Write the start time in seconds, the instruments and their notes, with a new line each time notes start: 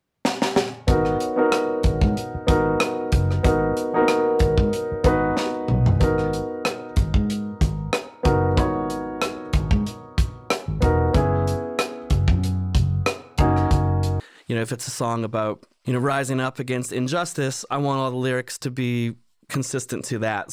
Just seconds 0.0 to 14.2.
0.25 snare
0.42 snare
0.56 snare
0.87 fingered electric bass G#1, grand piano B3 D#4 F#4 A#4, kick, closed hi-hat
1.05 cross-stick
1.20 vibraphone C#5, closed hi-hat
1.36 grand piano B3 D#4 F#4 A#4
1.42 vibraphone F#5
1.52 cross-stick, closed hi-hat
1.83 fingered electric bass G#1, kick, closed hi-hat
2.01 fingered electric bass G#2, kick
2.17 closed hi-hat
2.35 muted fingered electric bass stroke
2.47 fingered electric bass G#1, grand piano B3 D#4 F#4 A#4, kick, closed hi-hat
2.80 cross-stick, closed hi-hat
3.12 fingered electric bass F#1, kick, closed hi-hat
3.31 cross-stick
3.43 fingered electric bass G#1, grand piano B3 D#4 F#4 A#4, kick, closed hi-hat
3.77 closed hi-hat
3.93 grand piano A#3 D#4 F#4 A#4
4.00 grand piano B3
4.08 vibraphone A#4, cross-stick, closed hi-hat
4.32 vibraphone C#5
4.39 fingered electric bass G#1, kick, closed hi-hat
4.58 fingered electric bass G#2, kick
4.73 closed hi-hat
4.92 muted fingered electric bass stroke
5.04 fingered electric bass G#1, grand piano B3 D#4 F#4 B4, kick, closed hi-hat
5.37 snare
5.68 fingered electric bass B1, mid tom
5.86 floor tom
6.00 fingered electric bass G#1, grand piano B3 D#4 F#4 A#4, kick, closed hi-hat
6.18 cross-stick
6.33 closed hi-hat
6.65 cross-stick, closed hi-hat
6.96 fingered electric bass G#1, kick, closed hi-hat
7.14 fingered electric bass G#2, kick
7.30 closed hi-hat
7.61 fingered electric bass G#1, kick, closed hi-hat
7.93 cross-stick, closed hi-hat
8.23 fingered electric bass F#1, grand piano B3 D#4 F#4 A#4, kick, closed hi-hat
8.56 fingered electric bass G#1, grand piano B3 D#4 F#4 C#5, kick, closed hi-hat
8.90 closed hi-hat
9.22 cross-stick, closed hi-hat
9.53 fingered electric bass G#1, kick, closed hi-hat
9.71 fingered electric bass G#2, kick
9.86 closed hi-hat
10.18 kick, closed hi-hat
10.50 cross-stick, closed hi-hat
10.68 fingered electric bass G#1
10.81 fingered electric bass E1, grand piano B3 D#4 F#4 A#4, kick, closed hi-hat
11.13 fingered electric bass F#1, grand piano B3 C#4 E4 G#4, kick, closed hi-hat
11.47 closed hi-hat
11.79 cross-stick, closed hi-hat
12.10 fingered electric bass F#1, kick, closed hi-hat
12.28 fingered electric bass F#2, kick
12.44 closed hi-hat
12.75 fingered electric bass F#1, kick, closed hi-hat
13.06 cross-stick, closed hi-hat
13.38 fingered electric bass F#1, grand piano A#3 C#4 D#4 F#4, kick, closed hi-hat
13.57 cross-stick
13.71 fingered electric bass F#1, kick, closed hi-hat
14.03 closed hi-hat